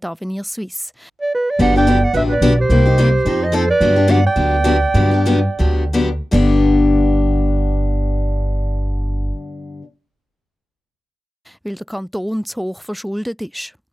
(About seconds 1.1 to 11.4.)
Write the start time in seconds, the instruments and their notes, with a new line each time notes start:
1.22 clarinet D5
1.35 clarinet B4
1.51 clarinet D5
1.59 upright bass G1, steel-string acoustic guitar D3 F#3 B3 D4 G4, clarinet D5 F#5
1.76 steel-string acoustic guitar B3 D4 G4, clarinet D5 G5
1.87 steel-string acoustic guitar D3 F#3 B3 D4 G4
2.04 clarinet D5 F#5
2.13 upright bass A1, steel-string acoustic guitar D3 F#3 B3 D4 G4, clarinet B4 E5
2.29 clarinet B4 D5
2.41 upright bass B1, steel-string acoustic guitar D3 F#3 B3 D4 G4
2.58 clarinet G4 C5
2.69 upright bass C2, steel-string acoustic guitar C3 G3 A#3 D#4 G4
2.86 steel-string acoustic guitar A#3 D#4 G4
2.98 steel-string acoustic guitar C3 G3 A#3 D#4 G4
3.25 upright bass F2, steel-string acoustic guitar F3 C4 D#4 A4
3.42 clarinet C5 D#5
3.52 steel-string acoustic guitar F3 C4 D#4 A4, clarinet A4 C5
3.70 clarinet B4 D5
3.81 upright bass G2, steel-string acoustic guitar D3 F#3 B3 D4 G4
3.96 steel-string acoustic guitar B3 D4 G4
4.08 steel-string acoustic guitar D3 F#3 B3 D4 G4, clarinet D5 F#5
4.26 clarinet D5 G5
4.36 upright bass D2, steel-string acoustic guitar D3 F#3 B3 D4 G4
4.64 steel-string acoustic guitar D3 F#3 B3 D4 G4
4.94 upright bass G2, steel-string acoustic guitar D3 F#3 B3 D4 G4
5.11 steel-string acoustic guitar B3 D4 G4
5.25 steel-string acoustic guitar D3 F#3 B3 D4 G4
5.59 upright bass D2, steel-string acoustic guitar D3 F#3 B3 D4 G4
5.93 steel-string acoustic guitar D3 F#3 B3 D4 G4
6.31 upright bass G1, steel-string acoustic guitar G2 D3 B3 D4 G4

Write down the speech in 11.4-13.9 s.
weil der Kanton zu hoch verschuldet ist.